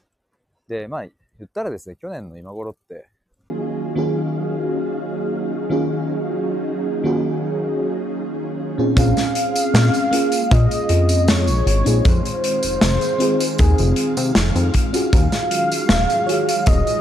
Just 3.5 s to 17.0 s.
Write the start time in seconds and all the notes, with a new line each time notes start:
Already playing: D#3 F#3 A#3 C#4 D#4 F4 F#4 G#4 F5
3.95 D#3 A#3 C#4 F4 F#4 G#4
5.69 D#3 A#3 C#4 F4 F#4 G#4
7.03 D#3 A#3 C#4 F4 F#4 G#4
8.78 A#2 C4 C#4 F4 G#4
8.96 A#1 G#3 C4 C#4 F4 G#4 F5, kick, closed hi-hat, tambourine
9.17 snare, closed hi-hat, tambourine
9.35 closed hi-hat
9.56 closed hi-hat, tambourine
9.74 A#2, snare, closed hi-hat, tambourine
9.94 closed hi-hat, tambourine
10.11 A#3 C#4 F4 G#4, closed hi-hat
10.32 closed hi-hat, tambourine
10.51 A#2 D#5, kick, closed hi-hat, tambourine
10.71 closed hi-hat, tambourine
10.89 F2, closed hi-hat
11.09 closed hi-hat, tambourine
11.28 C#5, snare, closed hi-hat, tambourine
11.48 A#1, closed hi-hat, tambourine
11.67 G#1, closed hi-hat
11.85 A#1 C4 D#4 F4 G#4, closed hi-hat, tambourine
11.99 C#5
12.04 F2 D#3 C5 F5, kick, closed hi-hat, tambourine
12.25 closed hi-hat, tambourine
12.44 closed hi-hat
12.63 F1, closed hi-hat, tambourine
12.81 F1, snare, closed hi-hat, tambourine
13.01 closed hi-hat, tambourine
13.18 C4 D#4 F4 G#4, closed hi-hat
13.40 closed hi-hat, tambourine
13.58 D#2 G#4, kick, closed hi-hat, tambourine
13.78 F1, closed hi-hat, tambourine
13.96 closed hi-hat
14.17 C3, closed hi-hat, tambourine
14.35 F1, snare, closed hi-hat, tambourine
14.55 F2, closed hi-hat, tambourine
14.74 kick, closed hi-hat
14.93 C#4 F4 F#4 G#4, closed hi-hat, tambourine
15.13 D#2 D#3 F#3 G#3 F5, kick, closed hi-hat, tambourine
15.32 snare, closed hi-hat, tambourine
15.51 closed hi-hat
15.72 closed hi-hat, tambourine
15.89 D#1, snare, closed hi-hat, tambourine
16.10 closed hi-hat, tambourine
16.26 F4 F#4 G#4 C#5, closed hi-hat
16.49 closed hi-hat, tambourine
16.66 D#1 D#5, kick, closed hi-hat, tambourine
16.87 closed hi-hat, tambourine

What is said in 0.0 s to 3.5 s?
で、まあ、言ったらですね、去年の今頃って、